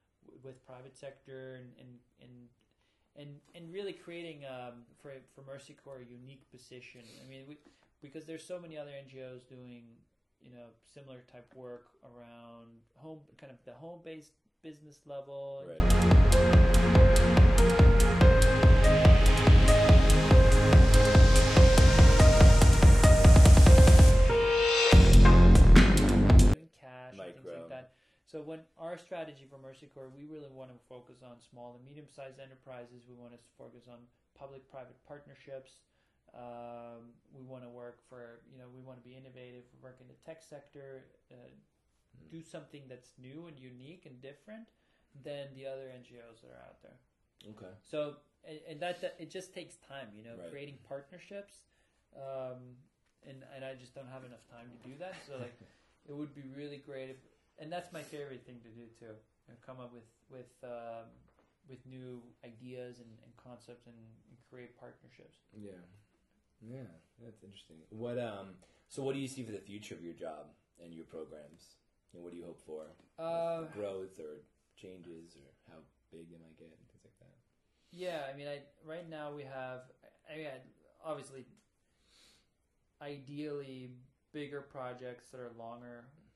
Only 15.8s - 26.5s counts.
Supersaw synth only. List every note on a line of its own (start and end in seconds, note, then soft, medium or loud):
15.80 18.17 F2 medium
15.80 18.17 F3 medium
15.80 18.18 A#3 medium
15.80 18.17 G#4 medium
18.21 24.04 G#2 medium
18.21 24.04 D#3 medium
18.21 24.04 C4 medium
18.21 21.53 G#4 medium
21.57 24.06 A#4 loud
24.92 26.53 F3 medium
24.92 26.53 G#3 medium
24.92 26.53 C4 loud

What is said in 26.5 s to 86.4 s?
doing cash Micro. and things like that. So when our strategy for Mercy Corps, we really want to focus on small and medium sized enterprises. We want to focus on public private partnerships. Um, we want to work for you know we want to be innovative, work in the tech sector, uh, mm. do something that's new and unique and different than the other NGOs that are out there. Okay. So and, and that, that, it just takes time, you know, right. creating partnerships. Um, and and I just don't have enough time to do that. So like, it would be really great if, and that's my favorite thing to do too. You know, come up with with um, with new ideas and, and concepts and, and, create partnerships. Yeah, yeah, that's interesting. What um, so what do you see for the future of your job and your programs? And what do you hope for? Uh, growth or changes or how big they might get and things like that. Yeah, I mean, I right now we have. I mean, obviously, ideally, bigger projects that are longer,